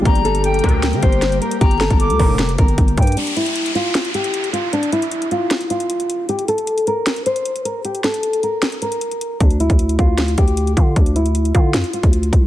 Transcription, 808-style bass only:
X:1
M:4/4
L:1/16
Q:1/4=154
K:Dm
V:1 name="808-style bass" clef=bass
G,,,6 D,,3 D, G,,,4 z2 | G,,,3 G,,,2 D,, F,,,4 G,,,2 G,,,2 G,,2 | z16 | z16 |
z16 | z16 | D,,3 D,,3 D,,4 D,,4 D,2 | D,,6 D,2 F,, z2 D,,3 C,,2 |]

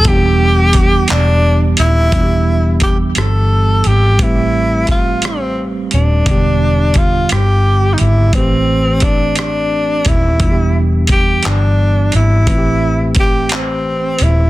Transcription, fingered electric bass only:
X:1
M:6/8
L:1/8
Q:3/8=58
K:Ephr
V:1 name="Fingered electric bass" clef=bass
E,,,3 E,,,2 ^D,,, | z3 G,,,2 ^G,,, | z4 z ^D,,, | E,,,3 G,,,2 ^G,,, |
A,,,4- A,,, ^D,,, | E,,,3 G,,,2 ^G,,, | A,,,4- A,,, ^D,,, |]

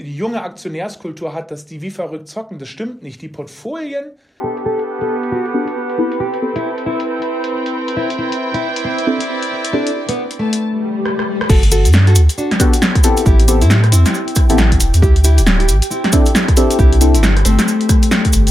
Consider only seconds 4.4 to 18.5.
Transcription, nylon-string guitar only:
X:1
M:4/4
L:1/16
Q:"Swing 16ths" 1/4=136
K:G
V:1 name="Nylon-string guitar"
A z A z2 A z2 F z6 z | G z2 E z2 E8- E z | E z E z2 E z2 C z6 z | D z2 B, z2 A,8- A, z |
[FA] z [FA] z2 [FA] z2 [DF] z6 z | [EG] z2 [CE] z2 [CE]8- [CE] z | [EG] z [EG] z2 [EG] z2 [CE] z6 z | [EG] z2 [CE] z2 [A,C]8- [A,C] z |]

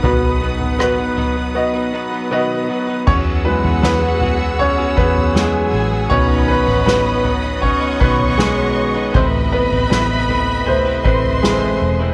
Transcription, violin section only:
X:1
M:4/4
L:1/8
Q:1/4=79
K:E
V:1 name="Violin section"
z8 | [Ff]6 [Gg]2 | [Bb]4 [cc']4 | [Bb]4- [Bb] [=c=c']3 |]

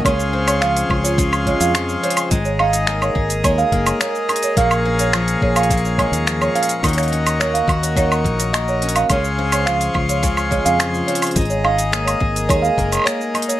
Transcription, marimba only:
X:1
M:4/4
L:1/16
Q:1/4=106
K:Db
V:1 name="Marimba"
d z2 d f z2 d z2 d f z2 d z | z d f z2 d z2 d f z2 d z2 d | f z2 d z2 d f z2 d z2 d f z | z d z2 d f z2 d z3 e d z f |
d z2 d f z2 d z2 d f z2 d z | z d f z2 d z2 d f z2 d z2 d |]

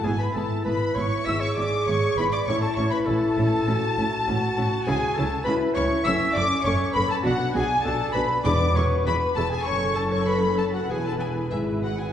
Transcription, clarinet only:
X:1
M:4/4
L:1/16
Q:1/4=99
K:Emix
V:1 name="Clarinet"
G B A2 B2 c2 e c d2 c2 B d | c A c B A8- A2 z2 | G2 A2 B2 c2 e2 d2 c2 B A | F2 G2 A2 B2 d2 c2 B2 A G |
c2 A c B2 A F G A G2 E2 F G |]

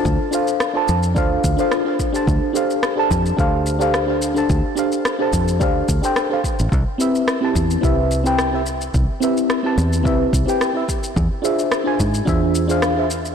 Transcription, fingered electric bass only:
X:1
M:4/4
L:1/16
Q:1/4=108
K:C
V:1 name="Fingered electric bass" clef=bass
D,, z4 z F,,2 D,, z D,, z4 z | D,, z4 z F,, z D,,8 | D,, z4 z F,,2 D,, z D,, z4 A,,, | C,, z4 z E,, z C,,8 |
C,, z4 z E,,2 C,, z C,, z4 z | E,, z4 z ^G,, z E,,8 |]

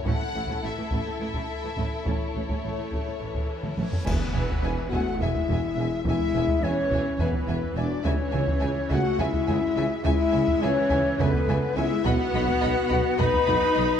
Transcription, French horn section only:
X:1
M:7/8
L:1/8
Q:1/4=105
K:Emix
V:1 name="French horn section"
[A,E] z6 | [A,E] z4 z C | B,3 F E3 | E2 C2 B,2 D |
C3 F E3 | E2 C2 B,2 E | F4 B3 |]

